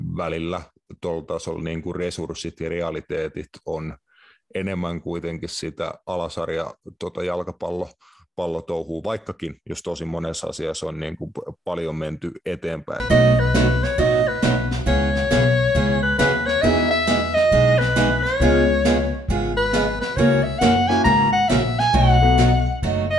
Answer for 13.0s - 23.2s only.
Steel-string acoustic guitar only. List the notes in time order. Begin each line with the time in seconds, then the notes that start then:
13.10 B2 F#3 A3 D#4 F#4
13.54 B2 F#3 A3 D#4 F#4
13.98 B2 F#3 A3 D#4 F#4
14.42 B2 F#3 A3 D#4 F#4
14.86 C#3 E3 B3 C#4 G#4
15.31 C#3 E3 B3 C#4 G#4
15.75 C#3 E3 B3 C#4 G#4
16.19 C#3 E3 B3 C#4 G#4
16.63 E3 G#3 B3 D#4 G#4
17.07 E3 G#3 B3 D#4 G#4
17.52 E3 G#3 B3 D#4 G#4
17.96 E3 G#3 B3 D#4 G#4
18.41 C#3 G#3 B3 F4 G#4
18.85 C#3 G#3 B3 F4 G#4
19.30 C#3 G#3 B3 F4 G#4
19.74 C#3 G#3 B3 F4 G#4
20.18 C#3 E3 A#3 C#4 F#4
20.61 C#3 E3 A#3 C#4 F#4
21.05 C#3 E3 A#3 C#4 F#4
21.49 C#3 E3 A#3 C#4 F#4
21.93 B2 F#3 A3 D#4 F#4
22.38 B2 F#3 A3 D#4 F#4
22.83 B2 F#3 A3 D#4 F#4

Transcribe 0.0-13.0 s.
välillä tuolla tasolla niin kuin resurssit ja realiteetit on enemmän kuitenkin sitä alasarja tota jalkapallo pallotouhuu, vaikkakin jos tosi monessa asiassa on niin kuin paljon menty eteenpäin.